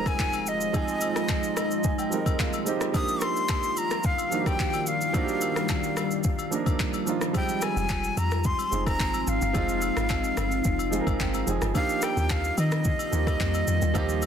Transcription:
Already playing: grand piano F3 G#3 C4 D#4 G4 A#4, ambient pad F3 G#3 D#4 F4, impact
0.06 flute G#5, kick, cross-stick, high agogo, shaker
0.19 kick, clap, shaker
0.33 high agogo, shaker
0.46 flute D#5, shaker
0.61 shaker
0.73 grand piano F3 G#3 C4 D#4 G#4, kick, high agogo, shaker
0.88 shaker
1.01 high agogo, shaker
1.16 cross-stick, shaker
1.28 kick, clap, high agogo, low woodblock, shaker
1.43 shaker
1.57 grand piano A#5, cross-stick, high agogo, shaker
1.71 shaker
1.84 grand piano G#5, kick, shaker
1.98 grand piano G5, high agogo, shaker
2.10 grand piano F3 G3 C4 D#4 A#4, shaker
2.17 grand piano G#3
2.26 kick, high agogo, shaker
2.39 grand piano F5, kick, clap, shaker
2.53 high agogo, shaker
2.65 grand piano F3 G#3 C4 D#4 G4 D#5, shaker
2.81 cross-stick, shaker
2.93 ambient pad D#3 G3 F4 D5, grand piano F3 A#3 D4 D#4 G4, flute D#6, kick, high agogo, shaker
3.08 shaker
3.21 flute C6, cross-stick, high agogo, shaker
3.36 shaker
3.48 kick, clap, high agogo, low woodblock, shaker
3.63 shaker
3.77 flute A#5, high agogo, shaker
3.91 cross-stick, shaker
4.03 flute F5, kick, shaker
4.18 high agogo, shaker
4.30 grand piano F3 A#3 D4 D#4 F#4, shaker
4.40 grand piano G4
4.46 flute G5, kick, cross-stick, high agogo, shaker
4.59 kick, clap, shaker
4.73 high agogo, shaker
4.87 flute F5, shaker
5.01 shaker
5.13 grand piano F3 A#3 D4 D#4 F#4, ambient pad F4, kick, high agogo, shaker
5.23 grand piano G4
5.28 shaker
5.41 high agogo, shaker
5.56 cross-stick, shaker
5.69 kick, clap, high agogo, low woodblock, shaker
5.83 shaker
5.97 cross-stick, high agogo, shaker
6.11 shaker
6.24 kick, shaker
6.39 high agogo, shaker
6.51 grand piano F3 A#3 D4 D#4 A#4, shaker
6.66 kick, high agogo, shaker
6.80 kick, clap, shaker
6.94 high agogo, shaker
7.06 grand piano F3 A#3 D4 D#4 F4, shaker
7.21 cross-stick, shaker
7.33 grand piano F3 G3 G#3 C4 D#4, ambient pad F3 C4 D#4, flute G5, kick, high agogo, shaker
7.49 shaker
7.62 flute G#5, cross-stick, high agogo, shaker
7.77 log drum bass F1, shaker
7.89 kick, clap, high agogo, low woodblock, shaker
8.04 shaker
8.17 log drum bass F2, flute A#5, high agogo, shaker
8.31 cross-stick, shaker
8.44 flute C6, kick, shaker
8.59 high agogo, shaker
8.71 log drum bass F1, grand piano F3 G#3 C4 D#4 G#4, shaker
8.86 flute A#5, kick, cross-stick, high agogo, shaker
9.00 log drum bass G#1, kick, clap, shaker
9.14 high agogo, shaker
9.27 log drum bass G#1, flute F5, shaker
9.41 log drum bass G1, shaker
9.53 log drum bass F1, grand piano F3 G#3 C4 D#4 F4, kick, high agogo, shaker
9.69 shaker
9.82 high agogo, shaker
9.97 log drum bass G#1, cross-stick, shaker
10.09 kick, clap, high agogo, low woodblock, shaker
10.24 shaker
10.37 log drum bass G1, cross-stick, high agogo, shaker
10.52 shaker
10.64 log drum bass F1, kick, shaker
10.79 high agogo, shaker
10.91 grand piano F3 G#3 C4 D#4 G#4 D#5, shaker
11.01 grand piano A#4
11.07 log drum bass G#1, kick, high agogo, shaker
11.20 log drum bass G1, grand piano G5, kick, clap, shaker
11.34 grand piano A#5, high agogo, shaker
11.46 log drum bass F1, grand piano F3 G#3 C4 D#4 G#4, shaker
11.62 log drum bass G1, cross-stick, shaker
11.74 ambient pad D#3 G3 A#3 F4, grand piano F3 A#3 D4 D#4 G4, flute F5, kick, high agogo, shaker
11.89 shaker
12.02 flute G5, cross-stick, high agogo, shaker
12.17 log drum bass D#2, shaker
12.29 flute F5, kick, clap, high agogo, low woodblock, shaker
12.44 shaker
12.58 log drum bass D#3, flute D#5, high agogo, shaker
12.72 cross-stick, shaker
12.84 kick, shaker
12.99 high agogo, shaker
13.11 log drum bass D#2, grand piano F3 A#3 D#4 F4 G4, shaker
13.27 kick, cross-stick, high agogo, shaker
13.40 log drum bass F2, kick, clap, shaker
13.54 high agogo, shaker
13.68 log drum bass F2, shaker
13.82 log drum bass D#2, shaker
13.94 log drum bass D#2, grand piano F3 A#3 D#4 F4 G4, kick, high agogo, shaker
14.09 shaker
14.22 high agogo, shaker

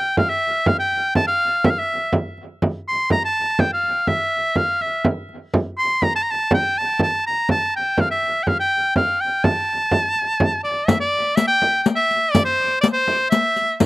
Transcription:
Already playing: shawm G5
0.17 shawm F5, frame drum
0.30 shawm E5
0.66 shawm F5, frame drum
0.79 shawm G5
0.92 frame drum
1.15 shawm A5, frame drum
1.27 shawm F5
1.64 shawm E5, frame drum
1.71 shawm F5
1.79 shawm E5
2.13 frame drum
2.38 frame drum
2.62 frame drum
2.88 shawm C6
3.10 shawm A#5, frame drum
3.25 shawm A5
3.59 shawm G5, frame drum
3.73 shawm F5
3.83 frame drum
4.07 shawm E5, frame drum
4.56 shawm F5, frame drum
4.81 shawm E5, frame drum
5.05 frame drum
5.29 frame drum
5.54 frame drum
5.78 shawm C6
6.02 shawm A#5, frame drum
6.16 shawm A5
6.23 shawm A#5
6.31 shawm A5
6.51 shawm G5, frame drum
6.76 shawm A5, frame drum
6.99 shawm A5, frame drum
7.27 shawm A#5
7.49 shawm A5, frame drum
7.76 shawm G5
7.98 shawm F5, frame drum
8.11 shawm E5
8.23 frame drum
8.43 shawm G5, frame drum
8.48 shawm F5
8.60 shawm G5
8.96 shawm F5, frame drum
9.21 shawm G5
9.44 shawm A5, frame drum
9.91 frame drum
10.16 frame drum
10.40 frame drum
10.64 shawm D5, frame drum
10.87 shawm E5, riq, frame drum
11.00 shawm D5
11.13 frame drum
11.36 shawm E5, riq, frame drum
11.48 shawm G5
11.62 frame drum
11.82 shawm G5, riq
11.95 shawm E5
12.11 riq
12.31 shawm D5, riq, frame drum
12.45 shawm C5
12.60 frame drum
12.81 shawm D5, riq, frame drum
12.93 shawm C5
13.08 frame drum
13.30 shawm E5, riq
13.56 riq
13.80 riq, frame drum

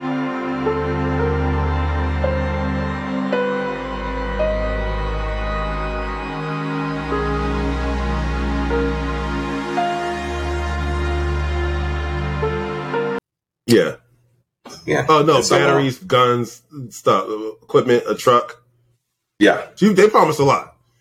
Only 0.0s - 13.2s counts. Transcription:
Already playing: ambient pad D3 G3 C4 F4
0.13 analog synth bass D#2
0.66 felt piano A4
1.19 felt piano A#4
2.24 felt piano C5
3.32 analog synth bass G#1, ambient pad D#3, felt piano B4
4.17 ambient pad G#3
4.33 ambient pad F#4
4.39 felt piano D#5
4.81 ambient pad C#4
6.57 analog synth bass B1
7.11 felt piano G#4
7.23 ambient pad F4
8.70 felt piano A#4
9.76 analog synth bass D2, ambient pad D3, felt piano F5
10.00 ambient pad G3
10.24 ambient pad C4
12.42 felt piano A4
12.93 felt piano A#4
12.98 analog synth bass D#2

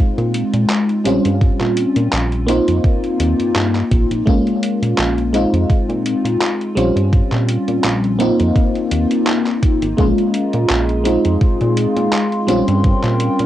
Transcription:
Already playing: fm electric piano G#3 C4 D#4 F4
0.00 analog synth bass A#2
0.18 analog synth bass A#2, closed hi-hat
0.34 closed hi-hat
0.54 analog synth bass A#2, closed hi-hat
0.70 clap, closed hi-hat
0.89 closed hi-hat
1.04 analog synth bass A#1, fm electric piano G3 C4 C#4 F4, closed hi-hat
1.25 analog synth bass G2, closed hi-hat
1.41 kick, closed hi-hat
1.61 analog synth bass A#2, clap, closed hi-hat
1.77 closed hi-hat
1.96 analog synth bass A#2, closed hi-hat
2.13 analog synth bass A#1, clap, closed hi-hat
2.32 closed hi-hat
2.46 fm electric piano A#3 C4 D#4 F4, closed hi-hat
2.68 analog synth bass F2, closed hi-hat
2.84 kick, closed hi-hat
3.04 closed hi-hat
3.20 analog synth bass D#2, closed hi-hat
3.40 closed hi-hat
3.55 analog synth bass G2, clap, closed hi-hat
3.75 clap, closed hi-hat
3.91 analog synth bass A#1, kick, closed hi-hat
4.11 analog synth bass A#1, closed hi-hat
4.26 analog synth bass A#1, fm electric piano G#3 A#3 C#4 F4, kick, closed hi-hat
4.47 closed hi-hat
4.63 closed hi-hat
4.82 analog synth bass A#2, closed hi-hat
4.98 analog synth bass A#1, clap, closed hi-hat
5.18 closed hi-hat
5.33 fm electric piano G#3 C4 D#4 F4, closed hi-hat
5.53 analog synth bass F2, closed hi-hat
5.70 kick, closed hi-hat
5.89 analog synth bass A#2, closed hi-hat
6.06 closed hi-hat
6.25 analog synth bass A#2, closed hi-hat
6.41 clap, closed hi-hat
6.61 closed hi-hat
6.75 analog synth bass A#1, fm electric piano G3 C4 C#4 F4, closed hi-hat
6.96 analog synth bass G2, closed hi-hat
7.13 kick, closed hi-hat
7.32 analog synth bass A#2, clap, closed hi-hat
7.48 closed hi-hat
7.68 analog synth bass A#2, closed hi-hat
7.84 analog synth bass A#1, clap, closed hi-hat
8.04 closed hi-hat
8.19 fm electric piano A#3 C4 D#4 F4, closed hi-hat
8.40 analog synth bass F2, closed hi-hat
8.56 kick, closed hi-hat
8.75 closed hi-hat
8.91 analog synth bass D#2, closed hi-hat
9.11 closed hi-hat
9.27 clap, closed hi-hat
9.46 clap, closed hi-hat
9.63 kick, closed hi-hat
9.82 analog synth bass G#1, closed hi-hat
9.97 analog synth bass A#1, fm electric piano G#3 A#3 C#4 F4, ambient pad G#4 D#5 A#5, kick, closed hi-hat
10.18 closed hi-hat
10.34 closed hi-hat
10.53 analog synth bass A#2, closed hi-hat
10.70 analog synth bass A#1, clap, closed hi-hat
10.89 closed hi-hat
11.04 fm electric piano G#3 C4 D#4 F4, ambient pad F5 C6, closed hi-hat
11.25 analog synth bass F2, closed hi-hat
11.41 kick, closed hi-hat
11.61 analog synth bass A#2, closed hi-hat
11.77 closed hi-hat
11.97 analog synth bass A#2, closed hi-hat
12.13 clap, closed hi-hat
12.32 closed hi-hat
12.47 analog synth bass A#1, fm electric piano G3 C4 C#4 F4, ambient pad A#4 G5, closed hi-hat
12.68 analog synth bass G2, closed hi-hat
12.84 kick, closed hi-hat
13.04 analog synth bass A#2, clap, closed hi-hat
13.20 closed hi-hat
13.39 analog synth bass A#2, closed hi-hat

